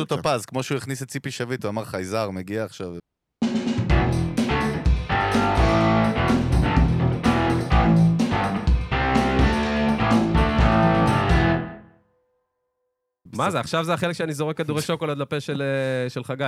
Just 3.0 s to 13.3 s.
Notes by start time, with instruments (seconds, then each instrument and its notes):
3.42 snare
3.55 snare
3.66 snare
3.78 mid tom
3.90 picked electric bass E1, overdriven electric guitar E2 B2, kick, tambourine, crash
4.01 picked electric bass E1, overdriven electric guitar E2 B2
4.12 tambourine
4.37 snare, tambourine, crash
4.50 picked electric bass D2, overdriven electric guitar D3 A3, tambourine
4.61 muted overdriven electric guitar stroke, muted picked electric bass stroke, tambourine
4.73 muted overdriven electric guitar stroke, muted picked electric bass stroke, tambourine
4.85 kick, tambourine, crash
4.97 tambourine
5.10 picked electric bass G1, overdriven electric guitar G2 D3 G3
5.20 tambourine
5.32 snare, tambourine, crash
5.44 tambourine
5.55 picked electric bass A1, overdriven electric guitar A2 E3 A3, kick, tambourine, crash
5.68 tambourine
5.80 tambourine, crash
6.04 muted overdriven electric guitar stroke, muted picked electric bass stroke, tambourine
6.16 picked electric bass E1, overdriven electric guitar E2 B2
6.28 picked electric bass E1, overdriven electric guitar E2 B2, snare, tambourine, crash
6.41 tambourine
6.52 picked electric bass E1, overdriven electric guitar E2 B2, kick, tambourine
6.64 picked electric bass G1, overdriven electric guitar G2 D3, tambourine
6.76 picked electric bass E1, overdriven electric guitar E2 B2, kick, tambourine, crash
6.88 tambourine
7.00 picked electric bass E1, overdriven electric guitar E2 B2
7.12 muted overdriven electric guitar stroke, muted picked electric bass stroke, tambourine
7.24 picked electric bass E1, overdriven electric guitar E2 B2 E3, snare, tambourine, crash
7.38 tambourine
7.48 picked electric bass E1, overdriven electric guitar E2 B2, tambourine
7.60 muted overdriven electric guitar stroke, muted picked electric bass stroke, tambourine
7.71 picked electric bass A1, overdriven electric guitar A2 E3, kick, tambourine, crash
7.83 picked electric bass A1, overdriven electric guitar A2 E3
7.96 tambourine
8.19 snare, tambourine, crash
8.31 picked electric bass G1, overdriven electric guitar G2 D3, tambourine
8.43 muted overdriven electric guitar stroke, muted picked electric bass stroke, tambourine
8.56 muted overdriven electric guitar stroke, muted picked electric bass stroke, tambourine
8.67 kick, tambourine, crash
8.81 tambourine
8.92 picked electric bass C2, overdriven electric guitar C3 G3 C4
9.15 snare, tambourine, crash
9.39 picked electric bass D2, overdriven electric guitar D3 A3 D4, kick, tambourine, crash
9.53 tambourine
9.63 tambourine, crash
9.76 tambourine
9.88 muted overdriven electric guitar stroke, muted picked electric bass stroke, tambourine
9.99 picked electric bass A1, overdriven electric guitar A2 E3
10.10 picked electric bass A1, overdriven electric guitar A2 E3, snare, tambourine, crash
10.24 tambourine
10.35 picked electric bass D2, overdriven electric guitar D3 A3 D4, kick, tambourine
10.49 tambourine
10.59 picked electric bass A1, overdriven electric guitar A2 E3 A3, kick, snare, tambourine
10.72 tambourine
10.83 high tom, tambourine
10.95 high tom, tambourine
11.06 picked electric bass G1, overdriven electric guitar G2 D3 G3, mid tom, tambourine
11.19 tambourine
11.29 picked electric bass E1, overdriven electric guitar E3 G#3 B3 E4, kick, crash, tambourine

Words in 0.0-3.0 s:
טופז, כמו שהוא הכניס את ציפי שביט, הוא אמר חייזר, מגיע עכשיו.